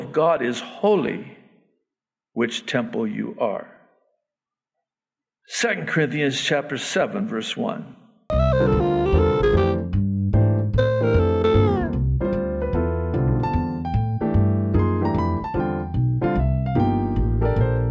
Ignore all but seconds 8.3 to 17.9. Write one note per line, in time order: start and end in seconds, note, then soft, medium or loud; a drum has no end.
8.30 8.72 C2 medium
8.30 8.41 D#5 loud
8.39 8.54 E5 loud
8.52 8.69 C5 loud
8.60 9.11 D3 medium
8.60 9.11 G3 medium
8.60 9.11 C4 medium
8.60 9.11 F4 medium
8.60 9.11 A#4 medium
8.67 8.82 A4 medium
8.72 9.12 D2 loud
8.80 9.07 F4 medium
9.05 9.20 G4 medium
9.12 9.28 E2 medium
9.12 9.75 D3 medium
9.12 9.75 G3 medium
9.12 9.75 C4 medium
9.12 9.75 F4 medium
9.12 9.75 A#4 medium
9.19 9.42 A4 medium
9.26 9.38 C2 medium
9.39 9.52 A1 medium
9.39 9.54 G#4 loud
9.53 9.92 F2 medium
9.53 9.77 E3 medium
9.53 9.78 A3 medium
9.53 9.77 D4 medium
9.53 9.78 G4 medium
9.53 9.77 C5 medium
9.57 9.72 G4 medium
9.93 10.32 G2 loud
10.33 10.72 G#2 medium
10.33 10.58 E3 medium
10.33 10.58 A3 medium
10.33 10.58 D4 medium
10.33 10.58 G4 medium
10.33 10.58 C5 medium
10.73 11.12 A2 medium
10.78 11.05 C5 medium
11.01 11.51 E3 medium
11.01 11.51 A3 medium
11.01 11.51 D4 medium
11.01 11.51 G4 medium
11.01 11.21 A#4 loud
11.01 11.51 C5 medium
11.14 11.53 F2 loud
11.19 11.43 A4 medium
11.44 11.86 A4 loud
11.53 11.67 G2 medium
11.53 11.94 D3 medium
11.53 11.94 G3 medium
11.53 11.94 A#3 medium
11.53 11.94 C4 medium
11.53 11.94 F4 medium
11.67 11.80 F2 medium
11.80 11.92 E2 medium
11.93 12.18 C2 medium
12.20 12.71 G3 medium
12.20 12.71 C4 medium
12.20 12.72 F4 medium
12.20 12.23 C5 medium
12.20 muted upright bass stroke soft
12.25 12.60 C5 medium
12.33 12.72 D2 medium
12.62 13.11 B4 medium
12.73 13.12 E2 medium
12.73 13.36 B3 medium
12.73 13.36 E4 medium
12.73 13.12 F4 medium
12.73 13.36 A4 medium
13.13 13.27 C2 medium
13.13 13.75 D3 medium
13.13 13.75 G3 medium
13.13 13.76 C4 medium
13.13 13.75 F4 medium
13.27 13.39 B1 medium
13.40 13.53 G1 medium
13.40 13.79 A5 loud
13.53 13.93 E2 loud
13.85 14.33 G5 medium
13.94 14.19 A2 loud
14.21 14.72 E3 medium
14.21 14.72 A3 medium
14.21 14.72 D4 medium
14.21 14.72 G4 medium
14.21 muted upright bass stroke soft
14.34 14.73 G2 medium
14.74 15.13 F#2 medium
14.74 14.98 F3 medium
14.74 14.98 A#3 medium
14.74 14.98 D#4 medium
14.74 14.99 G#4 medium
14.79 15.03 C6 medium
15.01 15.36 E3 medium
15.01 15.36 A3 medium
15.01 15.36 D4 medium
15.01 15.36 G4 medium
15.05 15.16 A#5 loud
15.14 15.39 F2 medium
15.14 15.42 B5 loud
15.41 15.56 A5 loud
15.41 muted upright bass stroke soft
15.54 15.93 E2 medium
15.54 15.78 D3 medium
15.54 15.79 G3 medium
15.54 15.78 C4 medium
15.54 15.79 F4 medium
15.60 16.20 G5 medium
15.94 16.19 B1 medium
16.21 16.34 D3 medium
16.21 16.34 G3 medium
16.21 16.34 C4 medium
16.21 16.34 F4 medium
16.21 16.36 F5 medium
16.21 muted upright bass stroke soft
16.35 16.74 C2 medium
16.35 16.63 E5 medium
16.66 16.77 F5 medium
16.75 17.14 G1 medium
16.75 17.37 F3 medium
16.75 17.37 A#3 medium
16.75 17.37 D#4 medium
16.75 17.37 G4 medium
16.80 17.40 G5 loud
17.16 17.55 A1 medium
17.41 17.91 D4 medium
17.41 17.91 G4 medium
17.41 17.91 A4 medium
17.41 17.91 A#4 medium
17.41 17.57 D5 medium
17.56 17.91 A#1 medium
17.61 17.75 C5 medium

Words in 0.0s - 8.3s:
of God is holy, which temple you are. 2 Corinthians chapter 7 verse 1.